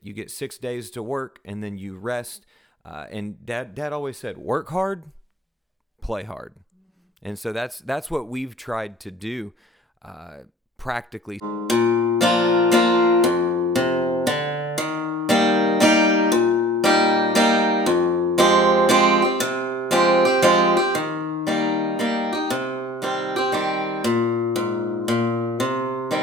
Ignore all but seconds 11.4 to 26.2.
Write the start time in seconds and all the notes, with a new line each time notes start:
Already playing: G#2
11.70 A#2
12.21 F3 A#3 D4 F4
12.71 F3 A#3 D4 F4
13.24 F2
13.76 C3
14.27 D3
14.78 D#3
15.29 G3 A#3 D#4 G4
15.80 G3 A#3 D#4 G4
16.32 A#2
16.84 G3 A#3 D#4 G4
17.35 G3 A#3 D#4 G4
17.86 F2
18.38 F3 G#3 C4 G4
18.89 F3 G#3 C4 G4
19.22 C4 G4
19.40 C3
19.91 F3 G#3 C4 G4
20.25 C4 G4
20.42 F3 G#3 C4 G4
20.77 C4 G4
20.95 D#3
21.47 G3 A#3 D#4 G4
21.99 G3 A#3 D#4 G4
22.33 D#4 G4
22.50 C3
23.02 D#3 G3 C4 G4
23.36 C4 G4
23.52 D#3 G3 C4 G4
24.04 A#2
24.56 G#2
25.08 A#2
25.60 C3
26.11 D#3 G3 C4 G4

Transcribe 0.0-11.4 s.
you get six days to work and then you rest. Uh, and dad dad always said, work hard, play hard. And so that's that's what we've tried to do, uh, practically